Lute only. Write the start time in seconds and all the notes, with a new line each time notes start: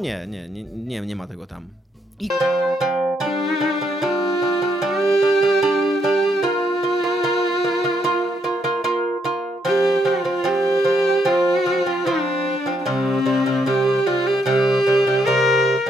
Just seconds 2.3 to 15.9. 2.40 F3 C4
2.80 F3 C4
3.20 G3 D4
3.60 G3 D4
3.81 G3 D4
4.02 G3 D4
4.42 G3 D4
4.62 G3 D4
4.82 G3 D4
5.22 G3 D4
5.42 G3 D4
5.62 G3 D4
6.04 G3 D4
6.43 A#3 F4
6.83 A#3 F4
7.03 A#3 F4
7.24 A#3 F4
7.64 A#3 F4
7.84 A#3 F4
8.04 A#3 F4
8.44 A#3 F4
8.64 A#3 F4
8.84 A#3 F4
9.24 A#3 F4
9.65 F3 C4
10.05 F3 C4
10.25 F3 C4
10.44 F3 C4
10.84 F3 C4
11.25 F3 C4
11.66 F3 C4
11.86 F3 C4
12.06 F3 C4
12.66 F3 C4
12.86 C3 G3
13.26 C3 G3
13.46 C3 G3
13.66 C3 G3
14.06 C3 G3
14.46 C3 G3
14.87 C3 G3
15.07 C3 G3
15.27 C3 G3
15.86 C3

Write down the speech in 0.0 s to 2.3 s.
nie, nie, nie, nie, nie ma tego tam. I